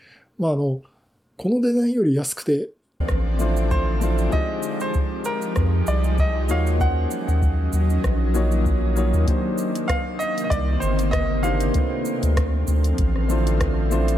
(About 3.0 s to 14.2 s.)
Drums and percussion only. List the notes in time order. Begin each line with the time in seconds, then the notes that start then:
3.09 kick, cross-stick, cabasa
3.39 cabasa
3.57 cabasa
3.71 kick, cabasa
4.02 cabasa
4.18 cabasa
4.32 kick, cabasa
4.63 cabasa
4.80 cabasa
4.94 kick, cabasa
5.25 cabasa
5.42 cabasa
5.56 kick, cross-stick, cabasa
5.87 cabasa
6.04 cabasa
6.18 kick, cabasa
6.49 cabasa
6.67 cabasa
6.80 kick, cabasa
7.11 cabasa
7.29 cabasa
7.42 kick, cabasa
7.73 cabasa
7.90 cabasa
8.04 kick, cross-stick, cabasa
8.35 cabasa
8.52 cabasa
8.65 kick, cabasa
8.97 cabasa
9.14 cabasa
9.27 kick, closed hi-hat, cabasa
9.58 cabasa
9.75 closed hi-hat, cabasa
9.89 kick, cross-stick, closed hi-hat, cabasa
10.20 cabasa
10.38 closed hi-hat, cabasa
10.51 kick, closed hi-hat, cabasa
10.82 cabasa
10.99 closed hi-hat, cabasa
11.13 kick, cross-stick, closed hi-hat, cabasa
11.44 cabasa
11.60 closed hi-hat, cabasa
11.74 kick, closed hi-hat, cabasa
12.05 cabasa
12.23 closed hi-hat, cabasa
12.37 kick, cross-stick, closed hi-hat, cabasa
12.68 cabasa
12.84 closed hi-hat, cabasa
12.98 kick, closed hi-hat, cabasa
13.16 cross-stick
13.30 cabasa
13.47 closed hi-hat, cabasa
13.60 kick, cross-stick, closed hi-hat, cabasa
13.92 cabasa
14.08 closed hi-hat, cabasa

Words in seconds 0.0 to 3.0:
まあ、あの、このデザインより安くて